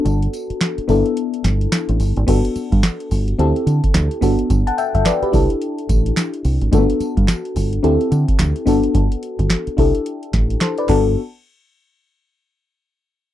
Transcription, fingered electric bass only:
X:1
M:4/4
L:1/16
Q:"Swing 16ths" 1/4=108
K:G
V:1 name="Fingered electric bass" clef=bass
G,,,2 z4 G,,, z3 G,,,2 z A,,, G,,, _A,,, | G,,, z2 G,, z2 G,,,2 D,, z D, z D,, z G,,, z | G,,, z2 G,,, z2 C,, z3 A,,,2 z2 C,, _A,,, | G,,, z2 G,, z2 G,,,2 D,, z D, z D,, z G,,, z |
G,,, z2 G,,, z2 C,, z3 A,,,2 z2 G,,,2 | z16 |]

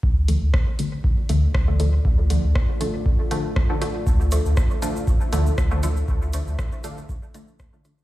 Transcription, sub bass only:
X:1
M:4/4
L:1/16
Q:"Swing 16ths" 1/4=119
K:Dm
V:1 name="Sub bass" clef=bass
D,,2 z D,, z6 D,, z D,,3 z | D,,2 z D,, z12 | D,,2 z D,, z6 D,, z D,,3 z | D,,2 z D,, z12 |]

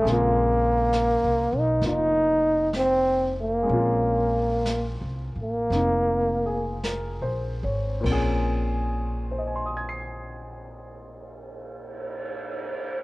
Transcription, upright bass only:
X:1
M:4/4
L:1/8
Q:"Swing" 1/4=56
K:Bbm
V:1 name="Upright bass" clef=bass
B,,,2- (3B,,, C,, _C,, F,,,4 | B,,,2- (3B,,, C,, =A,,, F,,,2- (3F,,, B,,, _A,,, | B,,,8 |]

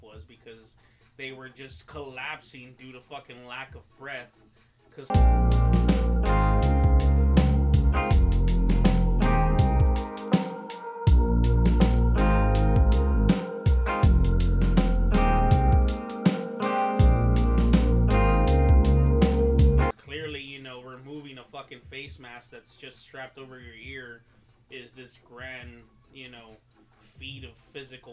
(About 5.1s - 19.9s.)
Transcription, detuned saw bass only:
X:1
M:4/4
L:1/16
Q:"Swing 16ths" 1/4=81
K:Fm
V:1 name="Detuned saw bass" clef=bass
B,,,6 A,,,2 D,,6- D,, z | F,,,6 E,,,2 C,, z6 z | B,,,6 A,,,4 D,, A,,, z4 | F,,,6 E,,,2 C,, z6 z |
B,,,6 A,,,2 D,,6- D,, z |]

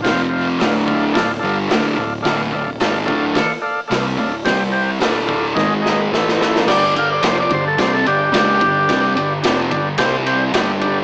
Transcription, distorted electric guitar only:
X:1
M:4/4
L:1/8
Q:1/4=109
K:Gdor
V:1 name="Distorted electric guitar" clef=bass
[F,,C,F,]2 [D,,A,,D,]2 [D,,A,,] [G,,D,G,] [D,,A,,D,] [D,,A,,] | [D,,A,,D,] [D,,A,,] [^G,,_E,^G,] [D,,A,,D,] z2 [C,=G,C] [D,,A,,] | [C,G,C]2 [D,,A,,D,]2 [^G,,^D,^G,]2 [A,,E,A,]2 | [G,,D,G,] [G,,D,] [F,,C,F,] [G,,D,] [C,G,C] [G,,D,] [^C,^G,^C] [=G,,D,] |
[C,G,C] [G,,D,] [F,,C,F,] [G,,D,] [C,G,C]2 [G,,D,G,]2 |]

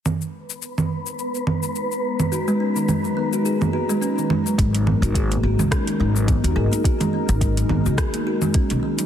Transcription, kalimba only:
X:1
M:4/4
L:1/16
Q:"Swing 16ths" 1/4=106
K:G#m
V:1 name="Kalimba"
z16 | F G, C D, G, F, B, F G A, F G, C D, G, F, | G, F, B, F G A, F G, C D, G, F, B, F G A, | F G, C D, G, F, B, F G A, F G, C D, G, F, |]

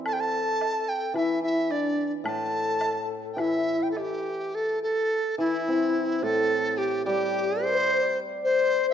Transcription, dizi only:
X:1
M:4/4
L:1/16
Q:1/4=109
K:none
V:1 name="Dizi"
a/2 g/2 a4- a g2 e2 e2 d3 z | a6- a3/2 g/2 e3 g/2 A/2 G4 | A2 A4 E6 A4 | G2 G4 c4 z2 c3- c/2 z/2 |]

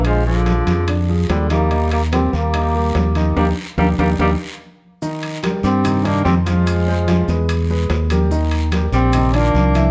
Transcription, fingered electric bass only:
X:1
M:4/4
L:1/8
Q:1/4=145
K:Eb
V:1 name="Fingered electric bass" clef=bass
B,,,3 F,,3 E,,2- | E,,3 E,,3 E,,2 | E,, z E,, E,, E,, z3 | [K:Cm] z3 G,,3 F,,2- |
F,,3 =E,,3 _E,,2- | E,,3 B,,,3 C,,2 |]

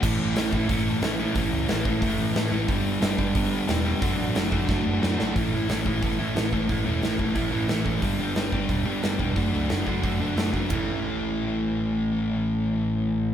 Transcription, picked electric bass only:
X:1
M:4/4
L:1/8
Q:1/4=180
K:Amix
V:1 name="Picked electric bass" clef=bass
A,,, A,,, A,,, A,,, A,,,2 A,,,2 | A,,, C,, A,,, A,,, A,,, A,,, A,, A,,, | G,,, G,,, G,,, G,,, G,,,2 E,,,2 | F,,, A,,, F,,, F,,, F,,, F,,, F,, ^G,,, |
A,,, A,,, A,,, A,,, G,,, A,,, A,,, A,,, | A,,, E,,, A,,, A,,, A,,, A,,, A,,, A,,, | G,,, G,,, G,,, G,,, E,,, G,,, G,,, E,,, | F,,, C,, F,,, F,,, F,,, F,,, F,,, F,,, |
A,,,8- | A,,,8 |]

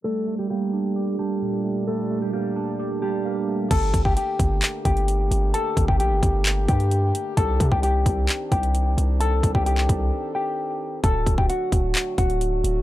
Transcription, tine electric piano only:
X:1
M:4/4
L:1/8
Q:1/4=131
K:Gm
V:1 name="Tine electric piano"
G, A, B, D G D B,, A, | G, A, B, D G D B, A, | z8 | z8 |
z8 | z8 | z8 |]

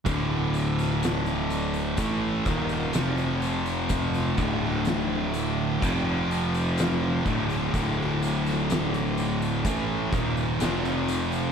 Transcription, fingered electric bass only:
X:1
M:4/4
L:1/8
Q:1/4=63
K:Dm
V:1 name="Fingered electric bass" clef=bass
D,,,4 A,,, _E,,, F,,,2- | F,,, D,,,3 F,,,3 D,,, | D,,,4 A,,, _E,,, F,,,2 |]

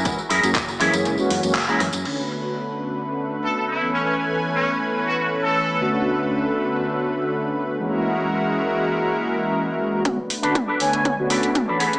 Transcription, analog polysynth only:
X:1
M:4/4
L:1/16
Q:1/4=120
K:Bdor
V:1 name="Analog polysynth"
[E,G,^A,CF] z2 [E,G,A,CF] z2 [E,G,A,CG]3 [E,G,A,CF]2 [E,G,A,CF] z [E,G,A,CE]2 z | [D,A,B,CF]12- [D,A,B,CF]2 [E,A,B,CA]2- | [E,A,B,CA]12- [E,A,B,CA]2 [D,A,B,CF]2- | [D,A,B,CF]12- [D,A,B,CF]2 [E,G,^A,CF]2- |
[E,G,^A,CF]16 | [D,A,B,CF] z2 [D,A,B,CF] z2 [D,A,B,cg]3 [D,A,B,CF]2 [D,A,B,CF] z [E,A,B,CF]2 z |]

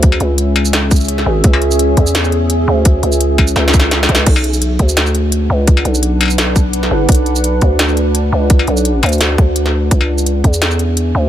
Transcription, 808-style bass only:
X:1
M:4/4
L:1/8
Q:"Swing 16ths" 1/4=170
K:Bdor
V:1 name="808-style bass" clef=bass
D,, C,,6 G,,, | C,,3 E,,4 D,,- | D,, C,,3 C,,3 C,, | B,,,3 D,,4 C,,- |
C,, B,,,6 F,,, | B,,,3 D,,4 C,,- | C,, B,,,2 D,,2 D,,3 | C,,3 E,,4 D,, |]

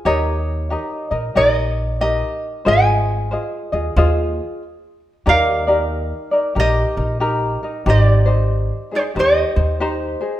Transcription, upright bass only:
X:1
M:4/4
L:1/8
Q:"Swing" 1/4=92
K:Ab
V:1 name="Upright bass" clef=bass
E,,3 B,,, B,,,4 | A,,,3 E,, E,,2 z2 | [K:Eb] E,,4 B,,, B,,,3 | A,,,4 E,, E,,3 |]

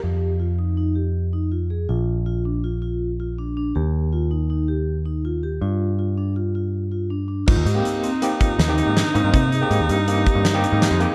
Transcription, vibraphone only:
X:1
M:5/4
L:1/8
Q:1/4=161
K:Ablyd
V:1 name="Vibraphone"
G2 F E E G2 E F A | F2 F D F F2 F D D | G2 F E E G2 E F G | F2 F D F F2 F D D |
F G2 C E F E2 D C | C A2 G E G G2 G A |]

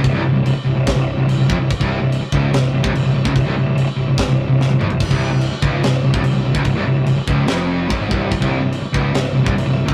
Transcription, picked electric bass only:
X:1
M:4/4
L:1/16
Q:1/4=145
K:none
V:1 name="Picked electric bass" clef=bass
C,,, C,,, C,,, C,,, C,,, z C,,, C,,,2 C,,,2 C,,, C,,, C,,, F,,, C,,, | z C,,,2 C,,,2 z _D,,,2 C,,,2 C,,, C,,, C,,, C,,, C,,, D,,, | C,,, C,,, C,,, C,,, C,,, z C,,, C,,,2 C,,,2 C,,, C,,, C,,, F,,, C,,, | z C,,,2 C,,,2 z _D,,,2 C,,,2 C,,, C,,, C,,, C,,, C,,, D,,, |
C,,, C,,, C,,, C,,, C,,, z _D,,,2 F,,,4 _A,,,2 C,,,2 | z C,,,2 C,,,2 z _D,,,2 C,,,2 C,,, C,,, C,,, C,,, C,,, D,,, |]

